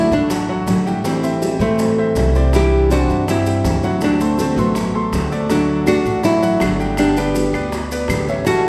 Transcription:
Already playing: steel-string acoustic guitar D3 F#3 A3 E4, grand piano A3 A4 D5, nylon-string guitar E4
0.11 upright bass A1, steel-string acoustic guitar A3 E4 F#4, nylon-string guitar D4, maracas
0.30 grand piano F#3 F#4 F#5, muted steel-string acoustic guitar stroke, high bongo, maracas
0.49 grand piano F#3 F#4 F#5
0.67 upright bass A1, steel-string acoustic guitar D3 F#3 A3 E4 F#4, high bongo, low bongo, maracas
0.86 grand piano G3 G4 G5, steel-string acoustic guitar A3 E4 F#4, maracas
1.04 steel-string acoustic guitar E3 G3 C4 E4, nylon-string guitar A3 C4, high bongo, maracas
1.23 grand piano C4 C5 E5, maracas
1.41 steel-string acoustic guitar E3 G3 C4 E4, high bongo, maracas
1.59 upright bass A2, nylon-string guitar E3 A3, steel-string acoustic guitar G3 C4 E4, grand piano C4 C5 E5, maracas
1.79 muted steel-string acoustic guitar stroke, high bongo, maracas
1.98 grand piano C4 C5 E5, high bongo
2.15 upright bass C2, steel-string acoustic guitar E3 G3 C4 E4, high bongo, low bongo, maracas
2.35 steel-string acoustic guitar G3 C4 E4, grand piano C4 C5 D5, high bongo, maracas
2.53 steel-string acoustic guitar C3 E3 G3 D4 E4, grand piano G3 G4 G5, nylon-string guitar G4, high bongo, maracas
2.90 steel-string acoustic guitar C3 E3 G3 D4 E4, grand piano C4 C5 D5, nylon-string guitar F#4, high bongo, maracas
3.09 upright bass G2, steel-string acoustic guitar G3 D4 E4, maracas
3.28 grand piano G3 G4 G5, nylon-string guitar C4 E4, muted steel-string acoustic guitar stroke, high bongo, maracas
3.46 grand piano G3 G4 G5, maracas
3.64 upright bass D2, steel-string acoustic guitar C3 E3 G3 D4 E4, high bongo, low bongo, maracas
3.83 grand piano F#3 F#4 F#5, steel-string acoustic guitar G3 D4 E4, maracas
4.01 steel-string acoustic guitar D3 A3 C4 F#4, nylon-string guitar D4, high bongo, maracas
4.20 grand piano A3 A4 C5, maracas
4.38 steel-string acoustic guitar D3 A3 C4 F#4, nylon-string guitar C4, high bongo, maracas
4.56 upright bass A1, nylon-string guitar F#3 B3, grand piano A3 A4 C6, steel-string acoustic guitar A3 C4 F#4, high bongo, maracas
4.75 muted steel-string acoustic guitar stroke, high bongo, maracas
4.95 grand piano A3 A4 C6, high bongo
5.12 upright bass D2, steel-string acoustic guitar D3 A3 C4 F#4, high bongo, low bongo, maracas
5.31 grand piano A3 A4 D5, steel-string acoustic guitar A3 C4 F#4, high bongo, maracas
5.50 steel-string acoustic guitar D3 A3 D4 F#4, grand piano F#3 F#4 F#5, nylon-string guitar D4, high bongo, maracas
5.86 steel-string acoustic guitar D3 A3 D4 F#4, grand piano A3 A4 D5, nylon-string guitar F#4, high bongo, claves, maracas
6.04 upright bass A1, steel-string acoustic guitar A3 D4 F#4, maracas
6.23 grand piano F#3 F#4 F#5, nylon-string guitar A3 E4, muted steel-string acoustic guitar stroke, high bongo, maracas
6.42 grand piano F#3 F#4 F#5, maracas
6.60 upright bass G1, steel-string acoustic guitar D3 A3 D4 F#4, nylon-string guitar D4, high bongo, low bongo, claves, maracas
6.79 grand piano G3 G4 G5, steel-string acoustic guitar A3 D4 F#4, maracas
6.97 steel-string acoustic guitar D3 G3 B3 G4, nylon-string guitar D4, high bongo, claves, maracas
7.17 grand piano B3 B4 D5, nylon-string guitar D4 G4, maracas
7.35 steel-string acoustic guitar D3 G3 B3 G4, high bongo, maracas
7.53 upright bass D2, steel-string acoustic guitar G3 B3 G4, grand piano B3 B4 D5, high bongo, claves, maracas
7.72 muted steel-string acoustic guitar stroke, high bongo, maracas
7.90 grand piano B3 B4 D5, high bongo, maracas
8.08 upright bass A1, steel-string acoustic guitar D3 G3 B3 G4, high bongo, low bongo, claves, maracas
8.26 steel-string acoustic guitar G3 B3 G4, grand piano C#4 C#5 E5, high bongo, maracas
8.45 steel-string acoustic guitar E3 G3 C#4 E4, grand piano G3 A4 A5, nylon-string guitar F#4, high bongo, maracas

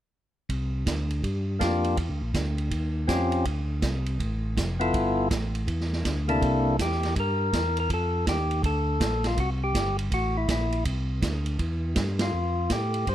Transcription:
0.49 tonewheel organ C2, kick, ride
0.86 tonewheel organ D2, kick, snare, hi-hat pedal, ride
1.10 ride
1.23 tonewheel organ G2, kick, ride
1.59 tonewheel organ F2 A#3 D4 F4 G4, kick, snare, hi-hat pedal, ride
1.84 ride
1.97 tonewheel organ E2, kick, ride
2.09 tonewheel organ D2
2.21 tonewheel organ A#1
2.34 tonewheel organ D2, kick, snare, hi-hat pedal, ride
2.58 ride
2.71 tonewheel organ D#2, kick, ride
3.08 tonewheel organ F2 C4 C#4 F4 G4, kick, snare, hi-hat pedal, ride
3.32 ride
3.45 tonewheel organ D2, kick, ride
3.82 tonewheel organ C2, kick, snare, hi-hat pedal, ride
4.06 ride
4.19 tonewheel organ A1, kick, ride
4.57 tonewheel organ F1, kick, snare, hi-hat pedal, ride
4.79 tonewheel organ B3 E4 F4 A4, ride
4.94 tonewheel organ G1, kick, ride
5.31 tonewheel organ A1, kick, snare, hi-hat pedal, ride
5.55 ride
5.67 tonewheel organ E2, kick, ride
5.81 snare
5.93 snare
6.04 tonewheel organ D2, kick, snare, hi-hat pedal, ride
6.28 tonewheel organ C3 A#3 D4 E4 A4, ride
6.42 tonewheel organ C2, kick, ride
6.79 tonewheel organ E2 G4, kick, snare, hi-hat pedal, ride
6.92 snare
7.03 snare, ride
7.16 tonewheel organ G2 A#4, kick, ride
7.53 tonewheel organ E2, kick, snare, hi-hat pedal, ride
7.77 tonewheel organ A#4, ride
7.90 tonewheel organ F2 A4, kick, ride
8.27 tonewheel organ D#2 G4, kick, snare, hi-hat pedal, ride
8.51 ride
8.63 tonewheel organ D2 A4, kick, ride
9.00 tonewheel organ A#1, kick, snare, hi-hat pedal, ride
9.24 tonewheel organ F4, snare, ride
9.37 tonewheel organ C2 F#4, kick, ride
9.64 tonewheel organ G4
9.74 tonewheel organ G1, kick, snare, hi-hat pedal, ride
9.99 ride
10.11 tonewheel organ A1 F#4, kick, ride
10.37 tonewheel organ E4
10.48 tonewheel organ A#1 E4, kick, snare, hi-hat pedal, ride
10.72 ride
10.85 tonewheel organ C2, kick, ride
11.22 tonewheel organ D2, kick, snare, hi-hat pedal, ride
11.46 ride
11.59 tonewheel organ E2, kick, ride
11.96 tonewheel organ G2, kick, snare, hi-hat pedal, ride
12.19 tonewheel organ F4, snare, ride
12.33 tonewheel organ F2
12.70 tonewheel organ A2 G4, kick, snare, hi-hat pedal, ride
12.94 ride
13.07 tonewheel organ G2 C5, kick, ride

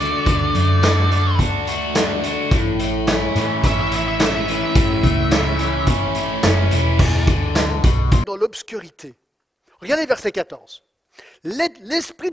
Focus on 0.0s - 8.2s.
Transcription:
Already playing: picked electric bass D2, overdriven electric guitar A3 D4 F#4, lead electric guitar D5
0.00 overdriven electric guitar D3
0.26 picked electric bass D2, overdriven electric guitar D3, kick, closed hi-hat
0.55 picked electric bass F#2, overdriven electric guitar A3, closed hi-hat
0.82 overdriven electric guitar D4 F#4, snare, closed hi-hat, tambourine
1.10 overdriven electric guitar D3 D4, closed hi-hat
1.38 picked electric bass D2, overdriven electric guitar D4 F#4, kick, closed hi-hat
1.67 overdriven electric guitar A3 F#4, closed hi-hat
1.95 overdriven electric guitar D4, snare, closed hi-hat, tambourine
2.23 overdriven electric guitar D3 F#4, closed hi-hat
2.51 picked electric bass A1, overdriven electric guitar A2, kick, closed hi-hat
2.79 overdriven electric guitar A3, closed hi-hat
3.07 overdriven electric guitar C#4 E4, snare, closed hi-hat, tambourine
3.36 picked electric bass A2, overdriven electric guitar E3 C#4, snare, closed hi-hat
3.63 picked electric bass A1, overdriven electric guitar C#4 E4, lead electric guitar E5, kick, closed hi-hat
3.81 lead electric guitar E5
3.91 overdriven electric guitar A3 E4, closed hi-hat
3.96 lead electric guitar E5
4.08 lead electric guitar E5
4.20 overdriven electric guitar C#4, lead electric guitar E5, snare, closed hi-hat, tambourine
4.48 overdriven electric guitar E3 E4, closed hi-hat
4.75 picked electric bass A1, overdriven electric guitar A2, kick, closed hi-hat
5.03 picked electric bass C#2, overdriven electric guitar A3, kick, closed hi-hat
5.31 overdriven electric guitar C#4 E4, snare, closed hi-hat, tambourine
5.59 overdriven electric guitar E3 C#4, closed hi-hat
5.86 picked electric bass A1, overdriven electric guitar C#4 E4, kick, closed hi-hat
6.15 overdriven electric guitar A3 E4, closed hi-hat
6.43 picked electric bass F#1, overdriven electric guitar C#4, snare, closed hi-hat, tambourine
6.71 picked electric bass E1, overdriven electric guitar E3 E4, closed hi-hat
6.99 picked electric bass E1, overdriven electric guitar E2, kick, crash
7.27 picked electric bass D2, overdriven electric guitar D3, kick, closed hi-hat
7.55 snare, closed hi-hat, tambourine
7.84 picked electric bass B1, overdriven electric guitar B2, kick, closed hi-hat
8.11 picked electric bass A#1, overdriven electric guitar A#2, kick, closed hi-hat

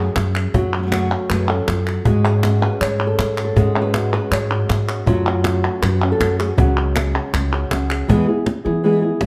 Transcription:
Already playing: nylon-string guitar F#2 A3 C#4 F#4 G#4
0.16 upright bass F#2, muted nylon-string guitar stroke, cajon slap, clap
0.35 clap
0.54 upright bass F#2, nylon-string guitar F#3 F#4, muted nylon-string guitar stroke, cajon bass
0.73 cajon slap
0.78 nylon-string guitar F#3 A3 C#4 F#4
0.82 nylon-string guitar F#3 A3 C#4 F#4
0.87 nylon-string guitar F#3 A3 C#4 F#4
0.91 nylon-string guitar C#3 F#3 A3 C#4 F#4, cajon slap, clap
1.11 nylon-string guitar A3 C#4
1.29 upright bass F#2, nylon-string guitar C#3 F#3 A3 C#4 F#4 B4, clap
1.48 nylon-string guitar A3 C#4 F#4 A4
1.68 upright bass F#2, nylon-string guitar F3, muted nylon-string guitar stroke, cajon slap, clap
1.87 nylon-string guitar F#3, clap
2.05 upright bass G#2, nylon-string guitar G#3 C#4 F#4, cajon bass
2.24 nylon-string guitar C#4 F#4 G#4
2.43 nylon-string guitar G#3 C#4 F#4, cajon slap, clap
2.62 nylon-string guitar C#4 F#4 B4, clap
2.81 upright bass G#2, nylon-string guitar C#5, muted nylon-string guitar stroke, clap
3.00 cajon slap, clap
3.07 nylon-string guitar A4
3.19 upright bass G#2, cajon slap, clap
3.37 nylon-string guitar C#4 F#4, clap
3.45 nylon-string guitar A4
3.56 upright bass G#2, nylon-string guitar G#3 C#4 F#4, cajon bass
3.74 nylon-string guitar C#4 F#4, cajon slap
3.82 nylon-string guitar B4
3.93 nylon-string guitar G#3 C#4 F#4, cajon slap, clap
4.12 nylon-string guitar C#4 F#4 B4
4.31 upright bass G#2, nylon-string guitar C#5, muted nylon-string guitar stroke, clap
4.51 nylon-string guitar F#4, clap
4.69 upright bass G#2, cajon slap, clap
4.88 nylon-string guitar C#4 F#4, clap
5.06 upright bass F#2, nylon-string guitar C#3 F#3 A3 C#4 F4, cajon bass
5.26 nylon-string guitar F#4, clap
5.44 nylon-string guitar C#4, cajon slap, clap
5.64 nylon-string guitar A3 C#4 F#4
5.82 upright bass F#2, nylon-string guitar B4, muted nylon-string guitar stroke, clap
6.01 nylon-string guitar A3 C#4 F#4, cajon slap
6.12 nylon-string guitar A4
6.20 upright bass F#2, nylon-string guitar F#3 A3 C#4 F#4, cajon slap, clap
6.39 nylon-string guitar A3 C#4 F#4 G#4, clap
6.58 upright bass C#2, nylon-string guitar C#3 F#3 G#3 C#4 F#4 G#4, cajon bass
6.77 cajon slap, clap
6.96 cajon slap, clap
7.14 nylon-string guitar C#4 F#4 G#4
7.33 upright bass C#2, muted nylon-string guitar stroke, clap
7.52 nylon-string guitar C#4 F#4 G#4
7.71 upright bass C#2, nylon-string guitar F#3 C#4 F#4 G#4, cajon slap, clap
7.89 nylon-string guitar C#4 F#4 G#4, clap
8.08 upright bass E2, nylon-string guitar E3 G#3 B3 E4 G#4, cajon bass
8.28 nylon-string guitar B3 E4 G#4
8.46 muted nylon-string guitar stroke, cajon slap
8.65 upright bass E3, nylon-string guitar B3 E4 G#4
8.84 nylon-string guitar E3 G#3 B3 E4 G#4, cajon slap
9.02 nylon-string guitar B3 E4 G#4, cajon slap
9.21 upright bass G#2, muted nylon-string guitar stroke, cajon slap

